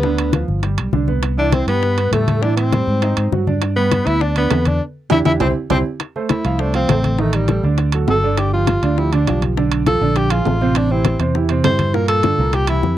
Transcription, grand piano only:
0.04 0.28 D3 medium
0.04 0.29 D4 medium
0.34 0.58 F3 medium
0.34 0.59 F4 medium
0.63 0.88 G3 medium
0.63 0.88 G4 medium
0.93 1.06 D3 medium
0.93 1.06 D4 medium
1.08 1.33 B3 medium
1.08 1.33 B4 medium
1.37 1.62 E3 medium
1.37 1.62 E4 medium
1.68 1.92 G3 medium
1.68 1.93 G4 medium
1.98 2.10 B3 medium
1.98 2.10 B4 medium
2.13 2.37 G3 medium
2.13 2.37 G4 medium
2.43 2.67 E3 medium
2.43 2.67 E4 medium
2.73 2.97 G3 medium
2.73 2.98 G4 medium
3.03 3.27 D#4 medium
3.03 3.27 D#5 medium
3.33 3.45 F#3 medium
3.33 3.45 F#4 medium
3.47 3.72 D4 medium
3.47 3.72 D5 medium
3.77 4.02 G3 medium
3.77 4.02 G4 medium
4.07 4.31 B3 medium
4.07 4.31 B4 medium
4.37 4.49 D4 medium
4.37 4.49 D5 medium
4.51 4.76 B3 medium
4.51 4.76 B4 medium
5.11 5.21 D4 medium
5.11 5.21 E4 loud
5.11 5.21 G4 medium
5.26 5.36 D4 medium
5.26 5.36 E4 medium
5.26 5.35 G4 medium
5.41 5.51 C4 medium
5.41 5.51 E4 medium
5.41 5.51 G4 loud
5.71 5.80 C4 medium
5.71 5.80 E4 medium
5.71 5.80 G4 medium
6.16 6.40 A3 medium
6.16 6.40 A4 medium
6.16 6.40 C5 medium
6.45 6.57 F3 medium
6.45 6.57 F4 medium
6.45 6.58 F5 medium
6.60 6.72 A3 medium
6.60 6.72 A4 medium
6.60 6.72 C5 medium
6.75 6.87 F3 medium
6.75 6.87 F4 medium
6.75 6.87 F5 medium
6.90 7.14 A3 medium
6.90 7.14 A4 medium
6.90 7.14 C5 medium
7.19 7.43 D#3 medium
7.19 7.43 D#4 medium
7.19 7.44 D#5 medium
7.48 7.61 G3 medium
7.48 7.61 G4 medium
7.48 7.61 A4 medium
7.64 7.88 D3 medium
7.64 7.88 D4 medium
7.64 7.88 D5 medium
7.94 8.18 F#3 medium
7.94 8.18 F#4 medium
7.94 8.18 A4 medium
8.24 8.48 D3 medium
8.24 8.48 D4 medium
8.24 8.48 D5 medium
8.53 8.77 F3 medium
8.53 8.78 F4 medium
8.53 8.78 G4 medium
8.83 8.95 D3 medium
8.83 8.95 D4 medium
8.83 8.95 D5 medium
8.98 9.10 F3 medium
8.98 9.10 F4 medium
8.98 9.10 G4 medium
9.13 9.25 D3 medium
9.13 9.25 D4 medium
9.13 9.25 D5 medium
9.27 9.52 F3 medium
9.27 9.52 F4 medium
9.27 9.52 G4 medium
9.57 9.81 D3 medium
9.57 9.82 D4 medium
9.57 9.82 D5 medium
9.87 9.99 F3 medium
9.87 9.99 F4 medium
9.87 9.99 A4 medium
10.01 10.26 D3 medium
10.01 10.26 D4 medium
10.01 10.26 D5 medium
10.31 10.56 F3 medium
10.31 10.56 F4 medium
10.31 10.56 G#4 medium
10.61 10.85 C3 medium
10.61 10.86 C4 medium
10.61 10.86 C5 medium
10.91 11.15 E3 medium
10.91 11.15 E4 medium
10.91 11.15 G4 medium
11.20 11.33 C3 medium
11.20 11.33 C4 medium
11.20 11.33 C5 medium
11.35 11.47 E3 medium
11.35 11.48 E4 medium
11.35 11.48 G4 medium
11.50 11.62 C3 medium
11.50 11.62 C4 medium
11.50 11.62 C5 medium
11.65 11.89 E3 medium
11.65 11.89 E4 medium
11.65 11.89 G4 medium
11.94 12.18 A#2 medium
11.94 12.19 A#3 medium
11.94 12.19 A#4 medium
12.23 12.36 D3 medium
12.23 12.36 D4 medium
12.23 12.37 F4 medium
12.39 12.63 A#2 medium
12.39 12.63 A#3 medium
12.39 12.64 A#4 medium
12.68 12.93 E3 medium
12.68 12.93 E4 medium
12.68 12.93 G4 medium

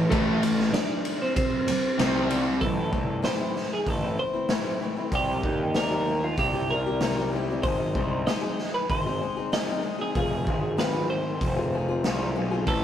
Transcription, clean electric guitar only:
0.00 0.14 A5 loud
0.10 0.70 A3 medium
0.10 0.70 A4 medium
0.73 1.17 D4 medium
0.73 1.17 D5 medium
1.22 1.35 C4 medium
1.22 1.35 C5 medium
1.36 2.26 C4 medium
1.36 2.26 C5 medium
2.61 3.20 A4 medium
3.25 3.73 C5 medium
3.73 3.88 G#4 medium
3.88 4.19 A4 medium
4.19 4.78 C5 medium
5.15 5.76 G4 medium
5.76 6.25 A#4 medium
6.24 6.40 F4 medium
6.39 6.70 G4 medium
6.71 7.29 A#4 medium
7.63 8.27 C5 medium
8.27 8.74 D#5 medium
8.74 8.90 B4 medium
8.90 9.49 C5 medium
9.53 10.01 D#5 medium
10.01 10.15 G#4 medium
10.17 10.75 G#4 medium
10.79 11.10 B4 medium
11.10 12.32 C5 medium
12.68 12.83 A4 medium

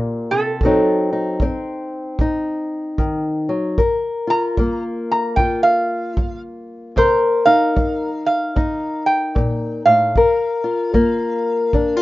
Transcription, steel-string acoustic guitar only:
0.00 0.32 A#2 medium
0.00 0.63 A#3 medium
0.00 0.59 F4 medium
0.00 0.62 G4 medium
0.31 0.62 C3 medium
0.63 1.36 D3 medium
0.63 1.41 F#3 medium
0.63 1.41 C4 medium
0.63 1.11 D#4 medium
1.13 2.20 D#4 medium
1.42 2.15 F#3 medium
1.42 3.76 C4 medium
2.20 2.94 A2 medium
2.20 3.76 D#4 medium
2.98 3.48 D#3 medium
3.49 3.79 F#3 medium
3.78 4.52 G2 medium
3.78 6.98 A#4 medium
4.27 5.38 F4 medium
4.58 5.32 G3 medium
4.58 8.09 A#3 medium
5.39 6.12 D3 medium
5.39 6.94 F4 medium
6.18 6.91 G3 medium
6.96 7.70 C3 medium
6.96 10.17 A#4 medium
7.47 8.56 D#4 medium
7.76 8.50 G3 medium
8.56 9.29 G2 medium
8.56 10.11 D#4 medium
9.35 9.84 A#2 medium
9.86 10.15 A2 medium
10.17 10.89 G2 medium
10.17 12.02 A#4 medium
10.64 11.74 F4 medium
10.93 11.67 G3 medium
10.93 12.02 A#3 medium
11.74 12.02 D3 medium
11.74 11.97 D4 medium
11.97 12.02 F4 medium

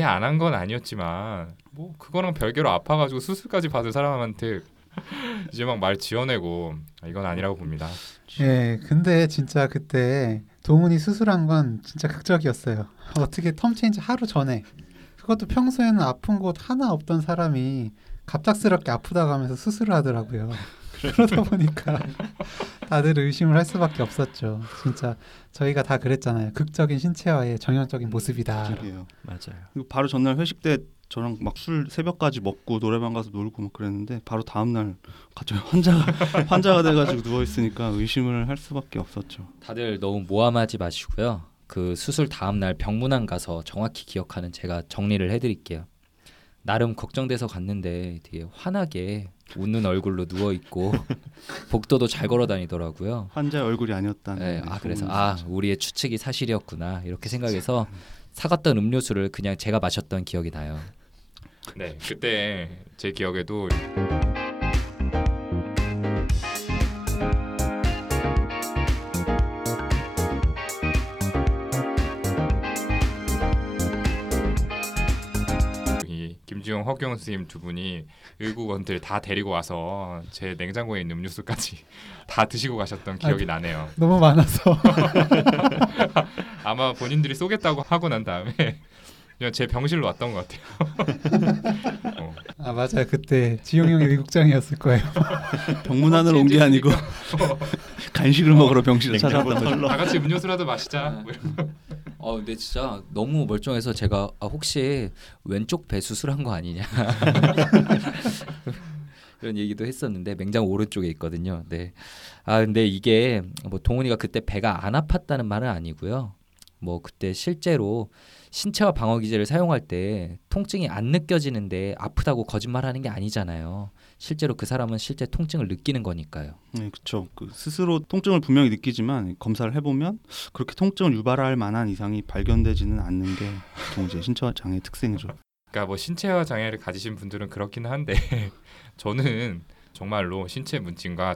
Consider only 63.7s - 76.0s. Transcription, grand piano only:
63.70 63.94 A#3 medium
63.70 63.94 C#4 medium
63.70 63.94 F4 medium
63.70 63.94 G4 medium
63.96 64.07 A#3 medium
63.96 64.07 C#4 medium
63.96 64.07 F4 medium
63.96 64.07 G4 medium
64.09 65.10 A#3 medium
64.09 65.10 C4 medium
64.09 65.11 D#4 medium
64.09 65.11 G5 medium
65.13 66.00 A#3 medium
65.13 66.00 C4 medium
65.13 66.01 D#4 medium
65.13 66.01 G5 medium
66.03 66.16 A#3 medium
66.03 66.16 C4 medium
66.03 66.16 D#4 medium
66.03 66.16 G4 medium
67.20 67.56 G#3 medium
67.20 67.56 C4 medium
67.20 67.56 D#4 medium
67.20 67.56 G5 medium
67.58 68.07 G#3 medium
67.58 68.08 C4 medium
67.58 68.08 D#4 medium
67.58 68.08 G5 medium
68.10 68.21 A#3 medium
68.10 68.21 D#4 medium
68.10 68.21 F4 medium
68.10 68.21 G#4 medium
68.23 69.24 A#3 medium
68.23 69.24 D#4 medium
68.23 69.25 F4 medium
68.23 69.25 G#4 medium
69.27 70.14 A#3 medium
69.27 70.14 D#4 medium
69.27 70.15 F4 medium
69.27 70.15 G#4 medium
70.17 70.30 A#3 medium
70.17 70.30 D#4 medium
70.17 70.30 F4 medium
70.17 70.30 G#4 loud
71.34 71.69 A#3 medium
71.34 71.70 C#4 medium
71.34 71.70 F4 medium
71.34 71.70 G4 medium
71.72 72.21 A#3 medium
71.72 72.21 C#4 medium
71.72 72.21 F4 medium
71.72 72.22 G4 medium
72.24 72.34 A#3 medium
72.24 72.34 C#4 medium
72.24 72.35 F4 medium
72.24 72.35 G4 medium
72.37 73.38 A#3 medium
72.37 73.38 C4 medium
72.37 73.38 D#4 medium
72.37 73.39 G5 medium
73.40 74.28 A#3 medium
73.40 74.28 C4 medium
73.40 74.28 D#4 medium
73.40 74.29 G5 medium
74.31 74.43 A#3 medium
74.31 74.44 C4 medium
74.31 74.44 D#4 medium
74.31 74.44 G4 loud
75.47 75.83 G#3 medium
75.47 75.83 C4 medium
75.47 75.83 D#4 medium
75.47 75.84 G5 medium
75.86 76.02 G#3 medium
75.86 76.02 C4 medium
75.86 76.02 D#4 medium
75.86 76.02 G5 medium

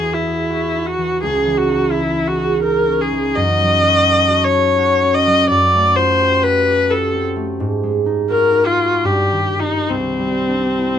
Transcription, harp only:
0.00 1.25 E2 soft
0.00 0.96 E3 soft
0.00 2.14 E4 soft
0.00 0.49 F#4 soft
0.00 0.26 G#4 soft
0.27 1.90 G#4 soft
0.50 1.24 F#4 soft
0.75 1.67 D#4 soft
0.98 1.24 E3 soft
1.23 3.40 C#2 soft
1.46 3.11 E3 soft
1.68 2.61 D#4 soft
1.91 2.37 G#4 soft
2.15 3.40 E4 soft
2.38 3.40 G#4 soft
2.63 5.53 D#4 soft
2.87 5.02 C#4 soft
3.12 3.40 E3 soft
3.37 5.50 F#2 medium
3.61 5.25 F#3 soft
3.84 4.29 F#4 soft
4.07 4.53 A4 soft
4.30 4.77 F#4 soft
4.54 6.43 A4 soft
4.79 5.53 F#4 soft
5.03 5.53 C#4 soft
5.26 5.53 F#3 soft
5.51 7.63 F#2 soft
5.75 7.35 A3 soft
5.97 6.89 F4 soft
6.20 6.66 G4 soft
6.44 7.63 A4 soft
6.67 7.63 G4 soft
6.90 7.63 F4 soft
7.14 9.10 C4 soft
7.36 7.63 A3 soft
7.60 9.09 G#2 soft
7.83 9.09 G#3 soft
8.06 8.53 D#4 soft
8.30 8.78 F#4 soft
8.54 9.59 D#4 soft
8.79 9.09 F#4 soft
9.04 9.92 G2 soft
9.32 9.93 D#3 soft
9.60 9.93 D#4 soft
9.60 9.93 F4 soft
9.89 10.98 C2 soft
10.19 10.98 G3 soft
10.49 10.98 D4 soft
10.78 10.98 E4 soft

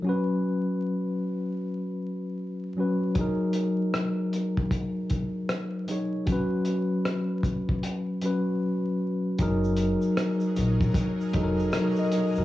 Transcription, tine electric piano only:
0.02 2.72 F#3 medium
0.02 2.73 C#4 medium
0.07 2.74 F#4 medium
0.07 2.75 B4 medium
2.77 3.13 F#3 medium
2.77 3.16 C#4 medium
2.77 3.17 F#4 soft
2.77 3.17 B4 medium
3.14 5.84 F#3 medium
3.14 5.85 D#4 medium
3.19 5.86 G#4 medium
3.19 5.87 A#4 medium
5.89 6.24 F#3 medium
5.89 6.28 D#4 soft
5.89 6.29 G#4 soft
5.89 6.29 C#5 medium
6.26 8.17 F#3 medium
6.26 8.19 C#4 medium
6.30 8.20 F#4 medium
6.30 8.21 B4 medium
8.22 9.38 F#3 soft
8.22 9.40 C#4 soft
8.22 9.40 F#4 soft
8.22 9.41 B4 medium
9.39 10.85 F#3 medium
9.39 10.86 D#4 medium
9.39 10.86 G#4 medium
9.39 10.87 A#4 loud
11.34 12.07 F#3 medium
11.34 12.07 D#4 medium
11.34 11.74 G#4 medium
11.34 11.44 A4 medium
11.43 11.74 A#4 medium
11.74 11.98 A#4 medium
11.74 11.97 C#5 medium
11.99 12.35 D#5 medium
12.38 12.44 F#4 soft
12.38 12.44 A#4 medium

